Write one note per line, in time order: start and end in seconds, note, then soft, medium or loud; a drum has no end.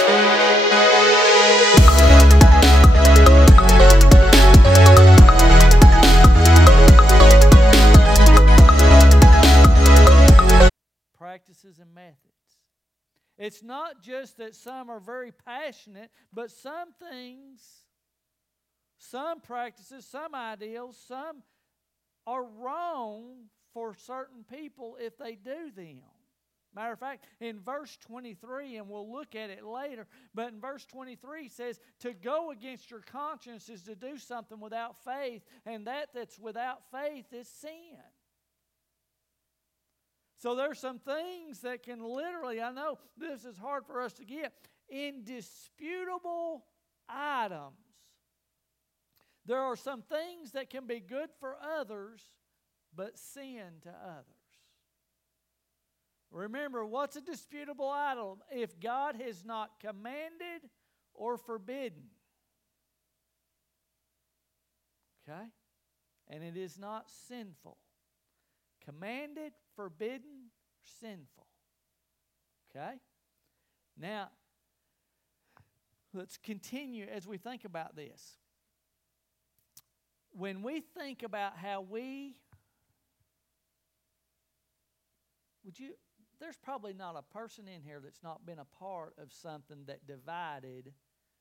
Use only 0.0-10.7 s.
0.00 riser medium
0.07 0.36 G#3 loud
0.07 0.36 G#4 medium
0.07 0.36 B4 medium
0.07 0.36 D#5 medium
0.07 0.36 F#5 loud
0.39 0.51 G#3 medium
0.39 0.51 G#4 medium
0.39 0.51 B4 medium
0.39 0.51 D#5 medium
0.39 0.51 F#5 loud
0.71 0.90 G#3 medium
0.71 0.90 G#4 medium
0.71 0.90 B4 medium
0.71 0.90 D#5 medium
0.71 0.90 F#5 loud
0.92 1.21 G#3 medium
0.92 1.21 G#4 medium
0.92 1.21 B4 medium
0.92 1.21 D#5 medium
0.92 1.21 F#5 loud
1.24 1.33 G#3 medium
1.24 1.33 G#4 medium
1.24 1.33 B4 medium
1.24 1.33 D#5 medium
1.24 1.33 G#5 loud
1.34 1.75 G#3 medium
1.34 1.75 G#4 medium
1.34 1.75 B4 medium
1.34 1.75 D#5 medium
1.34 1.75 B5 medium
1.77 2.07 C#2 medium
1.77 2.07 C#4 loud
1.77 2.07 G#4 medium
1.77 2.07 B4 medium
1.77 1.83 B4 loud
1.77 2.07 D#5 medium
1.77 2.07 E5 loud
1.77 kick loud
1.77 closed hi-hat medium
1.77 crash loud
1.88 1.94 G#4 medium
1.88 high woodblock medium
1.99 2.05 E4 medium
1.99 closed hi-hat medium
2.09 2.39 C#2 loud
2.09 2.15 C#4 medium
2.09 2.21 C#4 medium
2.09 2.21 G#4 medium
2.09 2.21 B4 medium
2.09 2.21 D#5 medium
2.09 2.21 E5 loud
2.20 2.23 B4 medium
2.20 closed hi-hat medium
2.30 2.36 G#4 medium
2.30 closed hi-hat medium
2.41 2.60 C#2 medium
2.41 2.60 C#4 medium
2.41 2.60 G#4 medium
2.41 2.60 B4 medium
2.41 2.47 B4 loud
2.41 2.60 D#5 medium
2.41 2.60 E5 loud
2.41 2.48 G#5 medium
2.41 kick loud
2.41 closed hi-hat medium
2.52 2.58 G#4 medium
2.52 2.58 G#5 medium
2.62 2.92 C#2 medium
2.62 2.92 C#4 medium
2.62 2.68 E4 medium
2.62 2.92 G#4 medium
2.62 2.92 B4 medium
2.62 2.92 D#5 medium
2.62 2.92 E5 loud
2.62 3.05 F#5 medium
2.62 snare loud
2.62 closed hi-hat medium
2.73 2.79 C#4 medium
2.84 2.87 B4 medium
2.84 kick loud
2.84 closed hi-hat medium
2.84 high woodblock medium
2.94 3.24 C#2 loud
2.94 3.24 C#4 loud
2.94 3.24 G#4 medium
2.94 3.00 G#4 medium
2.94 3.24 B4 medium
2.94 3.24 D#5 medium
2.94 3.24 E5 loud
3.05 3.11 B4 loud
3.05 closed hi-hat medium
3.16 3.22 G#4 medium
3.16 closed hi-hat medium
3.26 3.45 C#2 medium
3.26 3.45 C#4 medium
3.26 3.32 E4 medium
3.26 3.45 G#4 medium
3.26 3.45 B4 medium
3.26 3.52 C#5 medium
3.26 3.45 D#5 medium
3.26 3.45 E5 medium
3.26 closed hi-hat medium
3.26 high woodblock medium
3.37 3.43 C#4 medium
3.47 3.77 F#1 loud
3.47 3.77 F#3 loud
3.47 3.77 F#4 medium
3.47 3.51 A4 medium
3.47 3.77 G#5 loud
3.47 kick loud
3.47 closed hi-hat medium
3.58 3.64 F#4 medium
3.58 high woodblock medium
3.69 3.75 A4 loud
3.69 closed hi-hat medium
3.79 4.09 F#1 medium
3.79 3.91 F#3 medium
3.79 3.85 F#4 medium
3.79 3.91 F#4 medium
3.79 3.91 A4 medium
3.79 3.93 C#5 medium
3.79 3.91 E5 medium
3.79 3.91 F#5 loud
3.90 3.96 E4 medium
3.90 closed hi-hat medium
4.01 4.07 C#4 medium
4.01 closed hi-hat medium
4.11 4.31 F#1 medium
4.11 4.30 F#3 medium
4.11 4.30 F#4 medium
4.11 4.30 A4 medium
4.11 4.15 A4 medium
4.11 4.62 C#5 medium
4.11 4.30 E5 medium
4.11 4.30 F#5 loud
4.11 kick loud
4.11 closed hi-hat medium
4.22 4.28 F#4 medium
4.33 4.63 F#1 medium
4.33 4.62 F#3 medium
4.33 4.62 F#4 medium
4.33 4.62 A4 medium
4.33 4.39 A4 loud
4.33 4.62 E5 medium
4.33 4.62 G#5 loud
4.33 snare loud
4.33 closed hi-hat medium
4.43 4.49 F#4 medium
4.54 4.60 E4 medium
4.54 kick loud
4.54 closed hi-hat medium
4.65 4.94 F#2 loud
4.65 4.94 F#3 medium
4.65 4.71 C#4 medium
4.65 4.94 F#4 medium
4.65 4.94 A4 medium
4.65 4.71 C#5 medium
4.65 4.94 E5 medium
4.65 4.94 G#5 loud
4.75 4.79 A4 medium
4.75 4.82 C#5 medium
4.75 closed hi-hat medium
4.86 4.92 F#4 medium
4.86 5.22 C#5 medium
4.86 closed hi-hat medium
4.96 5.16 F#2 loud
4.96 5.15 F#3 medium
4.96 5.15 F#4 medium
4.96 5.02 A4 loud
4.96 5.15 A4 medium
4.96 5.15 E5 medium
4.96 5.15 F#5 medium
4.96 closed hi-hat medium
4.96 high woodblock medium
5.07 5.13 F#4 medium
5.18 5.48 E1 medium
5.18 5.47 E3 loud
5.18 5.24 E4 medium
5.18 5.47 E4 medium
5.18 5.47 G#4 medium
5.18 5.47 D#5 medium
5.18 5.47 F#5 loud
5.18 kick loud
5.18 closed hi-hat medium
5.28 5.34 D#4 medium
5.28 high woodblock medium
5.39 5.43 B4 medium
5.39 closed hi-hat medium
5.50 5.79 E1 medium
5.50 5.62 E3 medium
5.50 5.62 E4 medium
5.50 5.56 G#4 medium
5.50 5.62 G#4 medium
5.50 5.62 D#5 medium
5.50 5.62 F#5 loud
5.60 5.66 B4 loud
5.60 closed hi-hat medium
5.71 5.77 G#4 medium
5.71 closed hi-hat medium
5.81 6.01 E1 loud
5.81 6.00 E3 medium
5.81 5.88 E4 medium
5.81 6.00 E4 medium
5.81 6.00 G#4 medium
5.81 6.00 D#5 medium
5.81 6.00 F#5 loud
5.81 5.88 G#5 medium
5.81 kick loud
5.81 closed hi-hat medium
5.92 5.98 D#4 medium
5.92 5.99 G#5 medium
6.03 6.33 E1 loud
6.03 6.32 E3 medium
6.03 6.32 E4 medium
6.03 6.32 G#4 medium
6.03 6.06 B4 medium
6.03 6.32 D#5 medium
6.03 6.32 F#5 loud
6.03 6.45 F#5 medium
6.03 6.32 F#5 medium
6.03 snare loud
6.03 closed hi-hat medium
6.13 6.19 G#4 medium
6.24 6.30 B4 loud
6.24 kick loud
6.24 closed hi-hat medium
6.24 high woodblock medium
6.35 6.68 E2 medium
6.35 6.64 E3 loud
6.35 6.64 E4 medium
6.35 6.41 G#4 medium
6.35 6.64 G#4 medium
6.35 6.64 D#5 medium
6.35 6.64 F#5 loud
6.45 6.51 E4 medium
6.45 closed hi-hat medium
6.56 6.62 D#4 medium
6.56 closed hi-hat medium
6.67 6.89 E1 medium
6.67 6.85 E3 medium
6.67 6.85 E4 medium
6.67 6.85 G#4 medium
6.67 6.70 B4 medium
6.67 6.92 C#5 medium
6.67 6.85 D#5 medium
6.67 6.85 F#5 medium
6.67 closed hi-hat medium
6.67 high woodblock medium
6.77 6.83 G#4 medium
6.88 7.18 G#1 medium
6.88 7.17 G#3 loud
6.88 7.17 G#4 medium
6.88 6.94 B4 loud
6.88 7.17 B4 loud
6.88 7.17 D#5 medium
6.88 7.17 F#5 loud
6.88 kick loud
6.88 closed hi-hat medium
6.99 7.05 G#4 medium
6.99 high woodblock medium
7.09 7.15 F#4 medium
7.09 closed hi-hat medium
7.20 7.50 G#1 medium
7.20 7.32 G#3 medium
7.20 7.26 D#4 medium
7.20 7.32 G#4 medium
7.20 7.32 B4 medium
7.20 7.50 C#5 medium
7.20 7.32 D#5 medium
7.20 7.32 F#5 loud
7.30 7.34 B4 medium
7.30 closed hi-hat medium
7.41 7.47 G#4 medium
7.41 closed hi-hat medium
7.52 7.71 G#1 medium
7.52 7.70 G#3 medium
7.52 7.70 G#4 medium
7.52 7.58 B4 loud
7.52 7.70 B4 medium
7.52 7.65 C#5 medium
7.52 7.70 D#5 medium
7.52 7.70 F#5 loud
7.52 7.70 F#5 medium
7.52 kick loud
7.52 closed hi-hat medium
7.62 7.68 G#4 medium
7.73 8.03 G#1 medium
7.73 8.02 G#3 medium
7.73 7.79 F#4 medium
7.73 8.02 G#4 medium
7.73 8.02 B4 medium
7.73 8.02 D#5 medium
7.73 8.02 F#5 loud
7.73 snare loud
7.73 closed hi-hat medium
7.84 7.90 D#4 medium
7.94 8.03 G#4 loud
7.94 8.26 D#5 loud
7.94 kick loud
7.94 closed hi-hat medium
8.05 8.13 G#1 loud
8.05 8.14 G#3 medium
8.05 8.14 G#4 medium
8.05 8.11 G#4 medium
8.05 8.14 B4 medium
8.05 8.14 D#5 medium
8.05 8.14 G#5 loud
8.15 8.60 G#1 loud
8.15 8.56 G#3 medium
8.15 8.56 G#4 medium
8.15 8.55 B4 medium
8.15 8.56 D#5 medium
8.15 8.25 G#5 medium
8.15 8.56 B5 medium
8.15 closed hi-hat medium
8.26 8.35 D#4 loud
8.26 closed hi-hat medium
8.37 8.41 B4 loud
8.37 closed hi-hat medium
8.37 high woodblock medium
8.48 8.51 F#5 medium
8.58 8.88 C#2 medium
8.58 8.88 C#4 loud
8.58 8.88 G#4 medium
8.58 8.88 B4 medium
8.58 8.64 B4 loud
8.58 8.88 D#5 medium
8.58 8.88 E5 loud
8.58 kick loud
8.58 closed hi-hat medium
8.69 8.75 G#4 medium
8.69 high woodblock medium
8.79 8.85 E4 medium
8.79 closed hi-hat medium
8.90 9.20 C#2 loud
8.90 9.02 C#4 medium
8.90 8.96 C#4 medium
8.90 9.02 G#4 medium
8.90 9.02 B4 medium
8.90 9.02 D#5 medium
8.90 9.02 E5 loud
9.01 9.04 B4 medium
9.01 closed hi-hat medium
9.11 9.17 G#4 medium
9.11 closed hi-hat medium
9.22 9.41 C#2 medium
9.22 9.41 C#4 medium
9.22 9.41 G#4 medium
9.22 9.41 B4 medium
9.22 9.28 B4 loud
9.22 9.41 D#5 medium
9.22 9.41 E5 loud
9.22 9.29 G#5 medium
9.22 kick loud
9.22 closed hi-hat medium
9.33 9.39 G#4 medium
9.33 9.39 G#5 medium
9.43 9.73 C#2 medium
9.43 9.73 C#4 medium
9.43 9.49 E4 medium
9.43 9.73 G#4 medium
9.43 9.73 B4 medium
9.43 9.73 D#5 medium
9.43 9.73 E5 medium
9.43 9.73 E5 loud
9.43 9.86 F#5 medium
9.43 snare loud
9.43 closed hi-hat medium
9.54 9.60 C#4 medium
9.64 9.68 B4 medium
9.64 kick loud
9.64 closed hi-hat medium
9.64 high woodblock medium
9.75 10.05 C#2 loud
9.75 10.04 C#4 loud
9.75 10.04 G#4 medium
9.75 9.81 G#4 medium
9.75 10.04 B4 medium
9.75 10.04 D#5 medium
9.75 10.04 E5 loud
9.86 9.92 B4 loud
9.86 closed hi-hat medium
9.96 10.02 G#4 medium
9.96 closed hi-hat medium
10.07 10.26 C#2 medium
10.07 10.26 C#4 medium
10.07 10.13 E4 medium
10.07 10.26 G#4 medium
10.07 10.26 B4 medium
10.07 10.33 C#5 medium
10.07 10.26 D#5 medium
10.07 10.26 E5 medium
10.07 closed hi-hat medium
10.07 high woodblock medium
10.18 10.24 C#4 medium
10.28 10.58 F#1 medium
10.28 10.58 F#3 loud
10.28 10.58 F#4 medium
10.28 10.32 A4 medium
10.28 10.58 A4 medium
10.28 10.58 E5 medium
10.28 10.58 G#5 loud
10.28 kick loud
10.28 closed hi-hat medium
10.39 10.45 F#4 medium
10.39 high woodblock medium
10.49 10.56 A4 loud
10.49 closed hi-hat medium
10.60 10.70 F#1 medium
10.60 10.70 F#3 medium
10.60 10.66 F#4 medium
10.60 10.70 F#4 medium
10.60 10.70 A4 medium
10.60 10.70 C#5 medium
10.60 10.70 E5 medium
10.60 10.70 F#5 loud